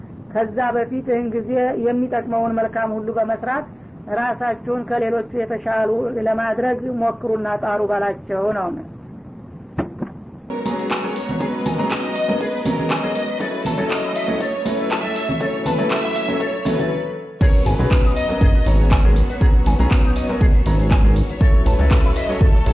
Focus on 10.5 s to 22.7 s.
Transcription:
Already playing: G#3 B3 F#4 A#4 C#5 A#5
10.53 B4, closed hi-hat, tambourine, cabasa
10.65 F#3 B3 C#4 G#4 A#5, open hi-hat, tambourine, high conga
10.79 G#4, closed hi-hat, tambourine, cabasa
10.91 C#5 G#5, kick, clap, closed hi-hat, tambourine, cabasa
11.04 F#3 B3 C#4 G#4 A#4, closed hi-hat, tambourine, cabasa
11.15 open hi-hat, tambourine
11.29 B4, closed hi-hat, tambourine, low conga, cabasa
11.40 F#3 B3 C#4 G#4 B4 D#5 A#5, kick, closed hi-hat, tambourine, cabasa
11.54 closed hi-hat, tambourine, cabasa
11.65 A#4 G#5, open hi-hat, tambourine, high conga, low conga
11.78 F#3 B3 C#4 G#4 A#5, closed hi-hat, tambourine, high conga, cabasa
11.91 D#5, kick, clap, closed hi-hat, tambourine, cabasa
12.04 D#4, closed hi-hat, tambourine, cabasa
12.16 D#5, open hi-hat, tambourine
12.28 F#3 B3 C#4 A#4, closed hi-hat, tambourine, high conga, cabasa
12.41 G#4 B4, kick, closed hi-hat, tambourine, cabasa
12.54 B4, closed hi-hat, tambourine, cabasa
12.65 F#3 B3 C#4 A#4 A#5, open hi-hat, tambourine, high conga, low conga
12.79 G#4, closed hi-hat, tambourine, low conga, cabasa
12.90 D#5 G#5, kick, clap, closed hi-hat, tambourine, cabasa
13.03 F#3 B3 C#4 G#4 A#4, closed hi-hat, tambourine, cabasa
13.15 open hi-hat, tambourine
13.29 B4, closed hi-hat, tambourine, cabasa
13.40 F#3 A3 C#4 E4 A4 B4 C#5, kick, closed hi-hat, tambourine, cabasa
13.53 closed hi-hat, tambourine, cabasa
13.65 A4 A5, open hi-hat, tambourine, high conga, low conga
13.78 F#3 C#4 E4 A4, closed hi-hat, tambourine, cabasa
13.90 D#5, kick, clap, closed hi-hat, tambourine, cabasa
14.03 E4, closed hi-hat, tambourine, cabasa
14.16 E5, open hi-hat, tambourine
14.28 F#3 C#4 E4 A4, closed hi-hat, tambourine, high conga, cabasa
14.40 A4 C#5, kick, closed hi-hat, tambourine, cabasa
14.54 C#5, closed hi-hat, tambourine, cabasa
14.65 F#3 C#4 E4 A4 B4, open hi-hat, tambourine, high conga
14.79 A4, closed hi-hat, tambourine, cabasa
14.89 E5 A5, kick, clap, closed hi-hat, tambourine, cabasa
15.03 F#3 C#4 E4 A4, closed hi-hat, tambourine, cabasa
15.15 open hi-hat, tambourine
15.28 C#5, closed hi-hat, tambourine, low conga, cabasa
15.40 F#3 C#4 E4 A4 C#5, kick, closed hi-hat, tambourine, cabasa
15.53 closed hi-hat, tambourine, cabasa
15.65 B4 A5, open hi-hat, tambourine, high conga, low conga
15.78 F#3 C#4 E4 A4, closed hi-hat, tambourine, high conga, cabasa
15.90 E5, kick, clap, closed hi-hat, tambourine, cabasa
16.04 E4, closed hi-hat, tambourine, cabasa
16.15 E5, open hi-hat, tambourine
16.28 F#3 C#4 E4 A4, closed hi-hat, tambourine, high conga, cabasa
16.41 A4 C#5, kick, closed hi-hat, tambourine, cabasa
16.54 C#5, closed hi-hat, tambourine, cabasa
16.65 F#3 C#4 E4 A4 B4, open hi-hat, tambourine, high conga, low conga
16.79 A4, closed hi-hat, tambourine, low conga, cabasa
17.41 F#3 B3 C#4 F#4 G#4 A#4 C#5 A#5, kick, closed hi-hat, crash, cabasa
17.54 closed hi-hat, cabasa
17.66 G#1 B4 G#5, open hi-hat
17.79 B1 F#3 B3 C#4 G#4 B4, closed hi-hat, cabasa
17.91 kick, clap, closed hi-hat, cabasa
18.05 D#4, closed hi-hat, cabasa
18.15 D#5, open hi-hat
18.29 F#3 B3 C#4 A#4, closed hi-hat, cabasa
18.41 F#1 G#4 D#5, kick, closed hi-hat, cabasa
18.55 B4, closed hi-hat, cabasa
18.66 G#1 F#3 B3 C#4 C#5 A#5, open hi-hat
18.80 G#4, closed hi-hat, cabasa
18.91 G#5, kick, clap, closed hi-hat, cabasa
19.04 F#3 B3 C#4 G#4 A#4, closed hi-hat, cabasa
19.16 open hi-hat
19.29 B4, closed hi-hat, cabasa
19.41 F#3 B3 C#4 G#4 A#5, kick, closed hi-hat, cabasa
19.54 closed hi-hat, cabasa
19.66 G#1 G#5, open hi-hat
19.79 B1 F#3 B3 C#4 G#4 A#5, closed hi-hat, cabasa
19.91 kick, clap, closed hi-hat, cabasa
20.04 D#4, closed hi-hat, cabasa
20.16 D#5, open hi-hat
20.29 F#3 B3 C#4 A#4, closed hi-hat, cabasa
20.41 F#1 G#4, kick, closed hi-hat, cabasa
20.54 B4, closed hi-hat, cabasa
20.66 G#1 F#3 B3 C#4 A#5, open hi-hat
20.79 G#4, closed hi-hat, cabasa
20.91 G#5, kick, clap, closed hi-hat, cabasa
21.04 F#3 B3 C#4 G#4 A#4, closed hi-hat, cabasa
21.16 open hi-hat
21.30 B4, closed hi-hat, cabasa
21.41 F#3 A3 C#4 E4 F#4 A4 C#5, kick, closed hi-hat, cabasa
21.54 closed hi-hat, cabasa
21.66 A1 B4 A5, open hi-hat
21.79 C#2 F#3 C#4 E4 A4, closed hi-hat, cabasa
21.91 kick, clap, closed hi-hat, cabasa
22.04 E4, closed hi-hat, cabasa
22.16 D#5 E5, open hi-hat
22.29 F#3 C#4 E4 A4 C#5, closed hi-hat, cabasa
22.41 F#1 A4, kick, closed hi-hat, cabasa
22.54 C#5, closed hi-hat, cabasa
22.66 A1 F#3 C#4 E4 A4, open hi-hat

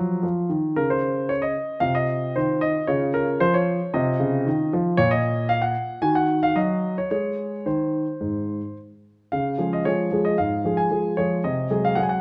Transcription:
Already playing: F3 F#3 F5
0.23 F3
0.49 D#3
0.76 C#3 A#4
0.90 C5
1.29 C#5
1.42 D#5
1.80 C3 F4 F5
1.95 D#5
2.36 D#3 C5
2.61 D#5
2.87 C#3 F4 C#5
3.14 A#4
3.40 F3 C5
3.54 C#5
3.94 C3 F4 D#5
4.20 C#3
4.46 D#3
4.73 F3
4.97 A#2 F4 C#5
5.11 D#5
5.49 F5
5.62 F#5
6.02 D#3 F#4 G#5
6.15 F#5
6.43 F5
6.56 F#3 D#5
6.98 C#5
7.11 G#3 G#4 C#5
7.66 D#3 C5
8.21 G#2
9.32 C#3 F5
9.58 F3 G#3 G#4
9.73 D#5
9.85 F3 G#3 G#4 C#5
10.12 F3 G#3 G#4
10.25 D#5
10.38 G#2 F5
10.64 F3 G#3 G#4
10.77 G#5
10.91 F3 G#3 G#4
11.17 F3 G#3 G#4 C#5
11.44 C3 D#5
11.70 F#3 G#3 G#4
11.85 F5
11.95 F#3 G#3 G#4 F#5
12.03 G#5
12.09 F#5

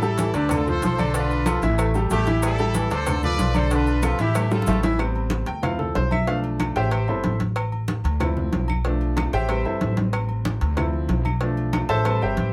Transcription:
Already playing: A1 E4 A4
0.02 G3 G4 A4, high conga, low agogo, maracas
0.18 E3, cowbell, high conga, maracas
0.34 D2 D3 D4 G4 B4 D5, cowbell, high conga, low agogo, maracas
0.49 D3 F4, cowbell, high conga, low conga, low agogo, claves, maracas
0.53 A4
0.67 F3 F4 A4 C5, high conga, low conga, maracas
0.82 B1 F3 A4 C5, cowbell, high conga, low timbale, low agogo, maracas
0.98 D3 D4 D5, high conga, low agogo, claves, maracas
1.14 D3 D4 F4 B4 D5, cowbell, high conga, maracas
1.30 high conga, low agogo, maracas
1.46 F3 F4 A4, cowbell, high conga, low agogo, claves, maracas
1.62 A1 E3 E4 E5, cowbell, high conga, maracas
1.78 A3, cowbell, high conga, low agogo, claves, maracas
1.94 G3 G4 A4, high conga, low agogo, maracas
2.10 A1 G3 A3 E4 G4 A4, cowbell, high conga, maracas
2.26 E3 E4 E5, cowbell, high conga, maracas
2.42 G3 E4 A4, cowbell, high conga, low agogo, claves, maracas
2.58 G3 G4 A4, high conga, low agogo, maracas
2.74 E3, cowbell, high conga, maracas
2.91 D2 D3 D4 A4 C5 D5, cowbell, high conga, low agogo, maracas
3.06 D3, cowbell, high conga, low conga, low agogo, claves, maracas
3.23 F3 F4 A4 B4 D5, high conga, low conga, maracas
3.38 B1 F3, cowbell, high conga, low timbale, low agogo, maracas
3.54 D3 D4 A4 C5 D5, high conga, low agogo, claves, maracas
3.70 D3 D4 F4 B4 D5, cowbell, high conga, maracas
3.87 high conga, low agogo, maracas
4.03 F3 F4 A4 B4, cowbell, high conga, high timbale, low agogo, claves, maracas
4.19 A1 E3 E4 G4 E5, cowbell, high conga, high timbale, maracas
4.35 A3, cowbell, high conga, low timbale, low agogo, claves, maracas
4.51 G3 F4 G4 A4, high bongo, high conga, low timbale, low agogo, maracas
4.62 low bongo
4.67 A1 G3 A3 G4 A4, cowbell, high conga, low timbale, maracas
4.73 low bongo
4.83 E3 E4 E5, cowbell, low bongo, high conga, low timbale, maracas
4.98 G3 B3 C4, cowbell, high conga, low agogo, claves
5.15 high conga, low agogo
5.30 cowbell, high conga
5.46 D2 G5, cowbell, high conga, low agogo
5.62 F3 C4 E4 F5, cowbell, high conga, low conga, low agogo, claves
5.79 A4, high conga, low conga
5.95 B1 C5, cowbell, high conga, low timbale, low agogo
6.11 E5, high conga, low agogo, claves
6.27 F3 A3 D4 F5, cowbell, high conga
6.44 high conga, low agogo
6.60 cowbell, high conga, low agogo, claves
6.76 A1 G4 C5 E5 G5, cowbell
6.91 cowbell, high conga, low agogo, claves
7.08 G1 G3 B3 C4 E4 A4 C5 E5, high conga, low agogo
7.24 A1, cowbell, high conga
7.40 cowbell, high conga
7.56 cowbell, high conga, low agogo, claves
7.72 high conga, low agogo
7.88 cowbell, high conga
8.04 D2, cowbell, high conga, low agogo
8.20 F3 C4 E4, cowbell, high conga, low conga, low agogo, claves
8.37 high conga, low conga
8.52 B1, cowbell, high conga, low timbale, low agogo
8.68 high conga, low agogo, claves
8.85 F3 A3 D4, cowbell, high conga
9.01 high conga, low agogo
9.17 cowbell, high conga, high timbale, low agogo, claves
9.33 A1 G4 C5 E5 G5, cowbell
9.49 G3 C4 B4, cowbell, high conga, low agogo, claves
9.65 G1 E4 A4 C5 E5, high conga, low agogo
9.81 A1, cowbell, high conga, low timbale
9.97 cowbell, high conga, low timbale
10.13 cowbell, high conga, low agogo, claves
10.29 high conga, low agogo
10.45 cowbell, high conga
10.61 D2, cowbell, high conga, low agogo
10.76 F3 C4 E4, cowbell, high conga, low conga, low agogo, claves
10.93 high conga
11.08 B1, cowbell, high conga, low timbale, low agogo
11.25 high conga, low agogo, claves
11.41 F3 A3 D4, cowbell, high conga
11.57 high conga, low agogo
11.73 cowbell, high conga, low agogo, claves
11.89 A1 A4 C5 E5 A5, cowbell, high conga
12.05 G3 C4 B4, cowbell, high conga, low agogo, claves
12.21 G1 G4 C5 E5 G5, high conga, low agogo
12.37 A1, cowbell, high conga

